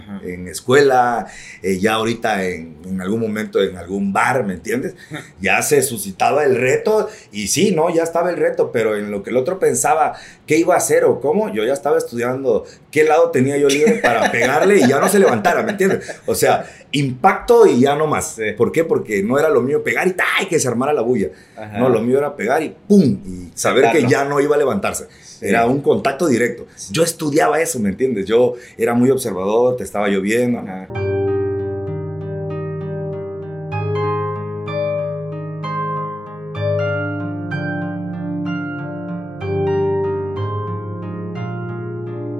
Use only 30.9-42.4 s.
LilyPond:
<<
  \new Staff \with { instrumentName = "Harp" } { \time 3/4 \key ees \major \tempo 4 = 63 <g' bes' g'' bes''>2. | <aes' aes''>16 <c'' c'''>8. <d'' d'''>4 <c'' c'''>4 | <d'' d'''>16 <f'' f'''>8. <g'' g'''>4 <f'' f'''>4 | <g' g''>16 <bes' bes''>8. <c'' c'''>4 <f' f''>4 | }
  \new Staff \with { instrumentName = "Harp" } { \clef bass \time 3/4 \key ees \major \tuplet 3/2 { <g, g ees'>8 ees'8 g8 ees8 g8 ees'8 g8 ees8 g8 } | \tuplet 3/2 { aes,8 ees'8 aes8 ees8 aes8 ees'8 aes8 ees8 aes8 } | \tuplet 3/2 { aes,8 d'8 f8 d8 f8 d'8 f8 d8 f8 } | \tuplet 3/2 { g,8 g8 <bes ees'>8 aes,8 f8 <aes ees'>8 bes,8 aes8 <aes d'>8 } | }
>>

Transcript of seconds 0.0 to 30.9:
en escuela, eh, ya ahorita en, en, algún momento en algún bar, ¿me entiendes? Ya se suscitaba el reto y sí, ¿no? Ya estaba el reto, pero en lo que el otro pensaba qué iba a hacer o cómo, yo ya estaba estudiando qué lado tenía yo libre para pegarle y ya no se levantara, ¿me entiendes? O sea, impacto y ya no más. ¿Por qué? Porque no era lo mío pegar y ¡ay! que se armara la bulla. No, lo mío era pegar y ¡pum! Y saber que ya no iba a levantarse. Era un contacto directo. Yo estudiaba eso, ¿me entiendes? Yo era muy observador, te estaba lloviendo,